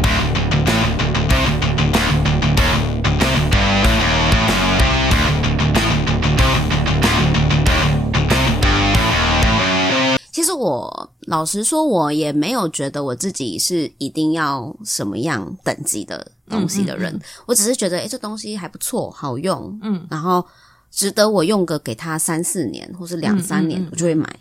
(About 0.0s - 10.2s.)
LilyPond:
<<
  \new Staff \with { instrumentName = "Distorted electric guitar" } { \clef bass \time 4/4 \tempo 4 = 94 d,16 d,16 d,16 d,16 a,16 d,16 d,16 d,16 c16 d,16 d,16 d,16 d,16 d,16 d,16 d,16 | ees,16 d,8 d,16 c16 d,16 g,8 a,16 ees,8 a,16 fis,8 c8 | d,16 d,16 d,16 d,16 a,16 d,16 d,16 d,16 c16 d,16 d,16 d,16 d,16 d,16 d,16 d,16 | ees,16 d,8 d,16 c16 d,16 g,8 a,16 ees,8 a,16 fis,8 c8 | }
  \new Staff \with { instrumentName = "Distorted electric guitar" } { \clef bass \time 4/4 d,16 d,16 d,16 d,16 a,16 d,16 d,16 d,16 c16 d,16 d,16 d,16 d,16 d,16 d,16 d,16 | ees,16 d,8 d,16 c16 d,16 g,8 a,16 ees,8 a,16 fis,8 c8 | d,16 d,16 d,16 d,16 a,16 d,16 d,16 d,16 c16 d,16 d,16 d,16 d,16 d,16 d,16 d,16 | ees,16 d,8 d,16 c16 d,16 g,8 a,16 ees,8 a,16 fis,8 c8 | }
  \new Staff \with { instrumentName = "Picked electric bass" } { \clef bass \time 4/4 d,,16 d,,16 d,,16 d,,16 a,,16 d,,16 d,,16 d,,16 c,16 d,,16 d,,16 d,,16 d,,16 d,,16 d,,16 d,,16 | ees,,16 d,,8 d,,16 c,16 d,,16 g,,8 a,,16 ees,,8 a,,16 fis,,8 c,8 | d,,16 d,,16 d,,16 d,,16 a,,16 d,,16 d,,16 d,,16 c,16 d,,16 d,,16 d,,16 d,,16 d,,16 d,,16 d,,16 | ees,,16 d,,8 d,,16 c,16 d,,16 g,,8 a,,16 ees,,8 a,,16 r4 | }
  \new DrumStaff \with { instrumentName = "Drums" } \drummode { \time 4/4 <hho bd>4 <hho sn>4 <hho bd>4 <hho sn>4 | <hho bd>4 <hho sn>8 bd8 <hho bd>8. bd16 <hho sn>8 bd8 | <hho bd>4 <hho sn>4 <hho bd>4 <hho sn>4 | <hho bd>4 <hho sn>8 bd8 <hho bd>8. bd16 r4 | }
>>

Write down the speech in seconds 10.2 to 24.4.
其实我老实说，我也没有觉得我自己是一定要什么样等级的东西的人。嗯嗯嗯、我只是觉得，诶，这东西还不错，好用，嗯，然后值得我用个给他三四年或是两三年，我就会买。